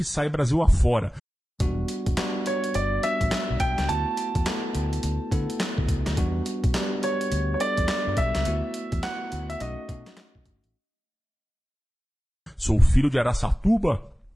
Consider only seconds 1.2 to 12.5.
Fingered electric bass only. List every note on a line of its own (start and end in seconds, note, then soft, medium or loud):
1.60 1.82 E1 loud
2.07 2.15 E1 loud
2.75 2.97 G1 medium
3.21 3.29 A1 medium
3.50 3.58 B1 medium
3.60 3.74 B1 medium
3.78 3.87 C#2 medium
3.89 4.03 D2 loud
4.35 4.44 E2 loud
4.75 4.97 D2 medium
5.03 5.17 D2 loud
5.32 5.46 D3 medium
5.78 5.86 D2 medium
5.89 6.02 C#2 medium
6.07 6.15 D2 medium
6.17 6.40 E2 loud
6.64 6.72 B1 medium
7.32 7.54 D2 medium
7.78 7.86 E2 medium
8.07 8.15 G2 medium
8.17 8.31 B1 medium
8.36 8.44 C#2 medium
8.46 8.60 D2 medium
8.92 9.01 E2 medium
9.32 9.54 D2 medium
9.61 9.74 B1 loud
9.89 10.03 B2 loud
10.35 10.44 B1 medium
10.46 10.60 G1 medium
10.64 10.72 A1 medium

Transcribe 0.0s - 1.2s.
sai Brasil afora.